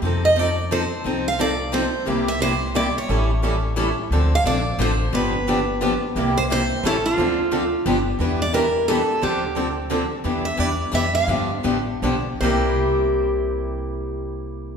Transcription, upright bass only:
X:1
M:3/4
L:1/8
Q:"Swing" 1/4=176
K:Cmix
V:1 name="Upright bass" clef=bass
F,,6 | C,,6 | C,,6 | A,,,6 |
D,,2 B,,,2 A,,,2 | G,,,6 | C,,4 A,,,2 | D,,4 G,,,2 |
E,,6 | D,,6 | E,,2 E,,2 F,,2 | G,,2 A,,,2 =B,,,2 |
C,,6- | C,,6 |]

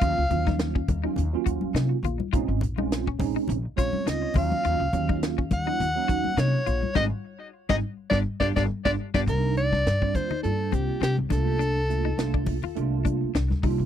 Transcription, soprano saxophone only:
X:1
M:4/4
L:1/16
Q:"Swing 16ths" 1/4=104
K:Ebdor
V:1 name="Soprano saxophone"
f4 z12 | z8 z2 d2 e2 f2- | f4 z2 g6 d4 | e z4 e z2 =d z d d z d z d |
[K:Cdor] B2 d4 c2 A2 G2 G2 A2- | A6 z8 z2 |]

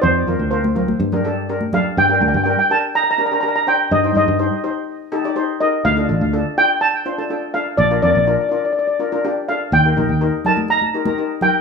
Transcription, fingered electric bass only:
X:1
M:4/4
L:1/16
Q:1/4=124
K:Gm
V:1 name="Fingered electric bass" clef=bass
F,,2 F,, D,,4- D,, G,,8 | G,,2 D,, G,,2 z8 z3 | G,,2 G,, G,,2 z8 z3 | D,,2 A,,, D,,2 z8 z3 |
B,,,2 F,, B,,,2 z8 z3 | E,,2 B,,, E,,2 z8 z3 |]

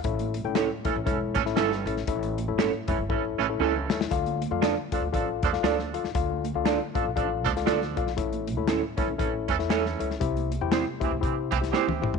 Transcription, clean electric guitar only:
X:1
M:4/4
L:1/8
Q:"Swing" 1/4=118
K:Dm
V:1 name="Clean electric guitar"
z2 [^CEA^c] z3 [CEAc] z | z2 [^CEA^c] z3 [CEAc] z | z2 [DFAd] z3 [DFAd] z | z2 [DFAd] z3 [DFAd] z |
z2 [^CEA^c] z3 [CEAc] z | z2 [CEGc] z3 [CEGc] z |]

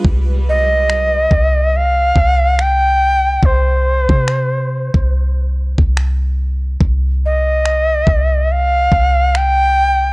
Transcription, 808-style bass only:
X:1
M:4/4
L:1/16
Q:"Swing 16ths" 1/4=71
K:Cm
V:1 name="808-style bass" clef=bass
C,,6 C,,4 C,,6 | C,,3 C,4 C,,4 C,,4- C,, | C,,6 C,,4 C,,6 |]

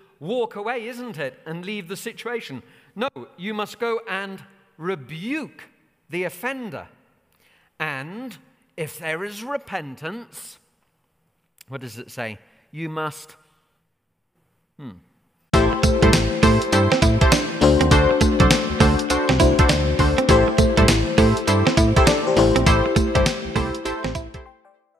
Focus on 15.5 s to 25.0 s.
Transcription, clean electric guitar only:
X:1
M:4/4
L:1/16
Q:"Swing 16ths" 1/4=101
K:Ador
V:1 name="Clean electric guitar"
z2 A, G, z2 A, z2 C E z D z2 C | z2 A, F, z2 A, z2 C E z D z2 C | z2 A, G, z2 A, z2 C E z D z2 C | z2 A, G, z2 A, z2 C E z4 z |]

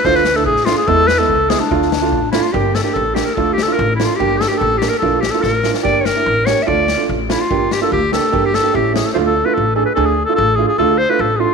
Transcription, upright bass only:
X:1
M:2/4
L:1/8
Q:1/4=145
K:none
V:1 name="Upright bass" clef=bass
D,,2 A,,,2 | E,,2 ^C,,2 | D,,2 A,,,2 | G,,,2 A,,,2 |
D,,2 A,,,2 | G,,,2 A,,,2 | _B,,,2 A,,,2 | G,,,2 A,,,2 |
D,,2 A,,,2 | G,,,2 D,,2 | G,,,2 A,,,2 | D,,2 A,,,2 |
D,,2 A,,,2 | D,,2 A,,,2 |]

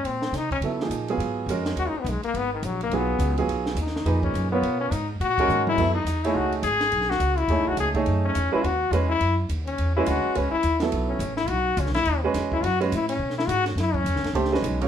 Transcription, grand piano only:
X:1
M:4/4
L:1/8
Q:"Swing" 1/4=210
K:Abdor
V:1 name="Grand piano"
z4 [G,C=E=A] [F,B,_E_A]2 [G,CFA]- | [G,CFA]2 [A,DGB]3 z3 | z4 [G,CFA]3 [G,CFA]- | [G,CFA]2 z2 [B,,EAc]3 [CFBd]- |
[CFBd]2 z3 [A,DGB]3 | [K:F#dor] [F,B,EA] z2 [A,DGc]3 z2 | z4 [A,DGc]3 [A,DGc]- | [A,DGc]2 z [G,CFB] z2 [G,CFB] z |
z4 z [G,CFB]3 | [G,CFB] z2 [F,B,EA]3 z2 | z4 z [G,CFB]3 | z [G,CFB] z6 |
z4 [A,=D=G^B] [^G,CF=B]2 [^B,,^E^Ac] |]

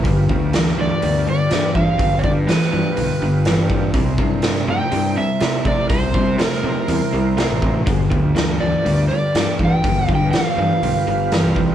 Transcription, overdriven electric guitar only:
X:1
M:4/4
L:1/8
Q:1/4=122
K:Gmix
V:1 name="Overdriven electric guitar" clef=bass
[G,,D,] [G,,D,] [G,,E,] [G,,E,] [G,,D,] [G,,D,] [G,,E,] [G,,E,] | [G,,D,] [G,,D,] [G,,E,] [G,,E,] [G,,D,] [G,,D,] [G,,E,] [G,,E,] | [C,G,] [C,G,] [C,A,] [C,A,] [C,G,] [C,G,] [C,A,] [C,A,] | [C,G,] [C,G,] [C,A,] [C,A,] [C,G,] [C,G,] [C,A,] [C,A,] |
[G,,D,] [G,,D,] [G,,E,] [G,,E,] [G,,D,] [G,,D,] [G,,E,] [G,,E,] | [G,,D,] [G,,D,] [G,,E,] [G,,E,] [G,,D,] [G,,D,] [G,,E,] [G,,E,] |]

